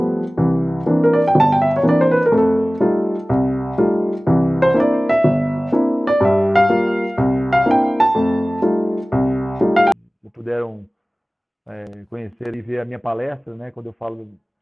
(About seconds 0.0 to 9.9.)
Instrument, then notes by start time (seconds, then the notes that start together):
grand piano
Already playing: F3 G3 A3 B3
0.37 C2 E3
0.86 E3 A#3 C4 D4
1.04 A#4
1.13 D5
1.27 G5
1.35 G1
1.40 A5
1.52 G5
1.62 E5
1.76 C#5
1.83 E3 A#3 C4 D4
1.89 D5
2.01 C5
2.11 B4
2.26 A#4
2.32 F2 A3
2.38 A4
2.80 G3 A3 D#4 F4
3.29 C2
3.78 G3 A3 D#4 F4
4.27 C2 E3
4.62 C5
4.74 A#3 C4 D4 E4
4.80 D5
5.09 E5
5.24 G1
5.72 A#3 C4 D4 E4
6.07 D5
6.21 G2 G3
6.25 E5
6.56 F5
6.70 G3 A#3 F4
7.18 C2
7.53 F5
7.66 A#3 C4 D4 E4
7.71 G5
8.00 A5
8.15 F2 A3
8.62 G3 A3 D#4 F4
9.12 C2
9.61 G3 A3 D#4 F4
9.76 F5
9.87 G5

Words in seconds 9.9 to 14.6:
puderam é, conhecer e ver a minha palestra, né? Quando eu falo